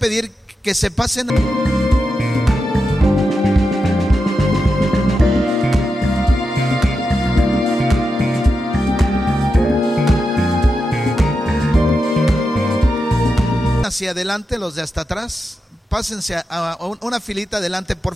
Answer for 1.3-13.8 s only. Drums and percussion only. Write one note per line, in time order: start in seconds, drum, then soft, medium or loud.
1.37 kick loud
1.37 snare loud
1.37 clap medium
1.37 closed hi-hat medium
1.52 muted conga soft
1.52 high conga medium
1.65 open hi-hat medium
1.65 low conga medium
1.80 closed hi-hat soft
1.91 kick loud
1.91 closed hi-hat medium
1.91 muted conga soft
1.91 high conga medium
2.20 open hi-hat medium
2.35 closed hi-hat medium
2.35 high conga medium
2.47 kick loud
2.47 snare loud
2.47 clap loud
2.47 closed hi-hat medium
2.47 muted conga soft
2.62 muted conga soft
2.62 high conga medium
2.74 open hi-hat medium
2.74 low conga medium
2.88 closed hi-hat soft
3.01 kick loud
3.01 snare medium
3.01 low conga medium
3.17 snare medium
3.17 high conga medium
3.30 snare medium
3.44 snare medium
3.56 kick loud
3.56 snare medium
3.71 snare medium
3.71 high conga medium
3.83 snare medium
3.83 low conga medium
3.99 snare medium
4.10 kick loud
4.10 snare medium
4.10 high conga medium
4.25 snare medium
4.25 muted conga soft
4.38 snare medium
4.53 snare medium
4.53 high conga medium
4.65 kick loud
4.65 snare loud
4.65 muted conga soft
4.81 snare medium
4.81 muted conga soft
4.81 high conga medium
4.93 snare loud
4.93 low conga medium
5.08 snare medium
5.19 kick loud
5.19 crash loud
5.19 low conga medium
5.36 high conga medium
5.48 open hi-hat medium
5.61 closed hi-hat soft
5.73 kick loud
5.73 snare loud
5.73 clap medium
5.73 closed hi-hat medium
5.89 muted conga soft
6.02 open hi-hat medium
6.02 low conga medium
6.16 closed hi-hat medium
6.27 kick loud
6.27 closed hi-hat medium
6.27 muted conga soft
6.27 high conga medium
6.43 muted conga soft
6.55 open hi-hat medium
6.70 closed hi-hat soft
6.70 high conga medium
6.83 kick loud
6.83 snare loud
6.83 clap loud
6.83 closed hi-hat medium
6.98 muted conga soft
6.98 high conga medium
7.10 open hi-hat medium
7.10 low conga medium
7.24 closed hi-hat soft
7.37 kick loud
7.37 closed hi-hat medium
7.37 muted conga soft
7.37 low conga medium
7.53 muted conga soft
7.53 high conga medium
7.66 open hi-hat medium
7.79 closed hi-hat soft
7.91 kick loud
7.91 snare loud
7.91 clap loud
7.91 closed hi-hat medium
8.19 open hi-hat medium
8.19 low conga medium
8.34 snare soft
8.34 closed hi-hat medium
8.44 kick loud
8.44 closed hi-hat medium
8.44 muted conga soft
8.44 high conga medium
8.73 open hi-hat medium
8.87 closed hi-hat medium
8.87 high conga medium
9.00 kick loud
9.00 snare loud
9.00 clap loud
9.00 closed hi-hat medium
9.15 muted conga soft
9.15 high conga medium
9.27 open hi-hat medium
9.27 low conga medium
9.41 closed hi-hat soft
9.54 kick loud
9.54 closed hi-hat medium
9.54 low conga medium
9.70 muted conga soft
9.70 high conga medium
9.83 open hi-hat medium
9.96 closed hi-hat soft
10.08 kick loud
10.08 snare loud
10.08 clap loud
10.08 closed hi-hat medium
10.08 muted conga soft
10.37 open hi-hat medium
10.37 low conga medium
10.51 closed hi-hat medium
10.62 kick loud
10.62 closed hi-hat medium
10.62 high conga medium
10.78 muted conga soft
10.91 open hi-hat medium
11.06 closed hi-hat medium
11.06 high conga medium
11.19 kick loud
11.19 snare loud
11.19 clap medium
11.19 closed hi-hat medium
11.34 high conga medium
11.46 open hi-hat medium
11.46 low conga medium
11.60 closed hi-hat medium
11.74 kick loud
11.74 closed hi-hat medium
11.74 muted conga soft
11.74 low conga medium
11.89 muted conga soft
11.89 high conga medium
12.03 open hi-hat medium
12.16 closed hi-hat medium
12.28 kick loud
12.28 snare loud
12.28 clap medium
12.28 closed hi-hat medium
12.56 open hi-hat medium
12.56 low conga medium
12.70 closed hi-hat medium
12.81 kick loud
12.81 closed hi-hat medium
12.81 muted conga soft
12.81 high conga medium
12.97 muted conga soft
13.11 open hi-hat medium
13.25 closed hi-hat medium
13.25 high conga medium
13.38 kick loud
13.38 snare loud
13.38 clap medium
13.38 closed hi-hat medium
13.52 muted conga soft
13.52 high conga medium
13.64 open hi-hat medium
13.64 low conga medium
13.79 closed hi-hat soft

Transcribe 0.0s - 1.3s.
pedir que se pasen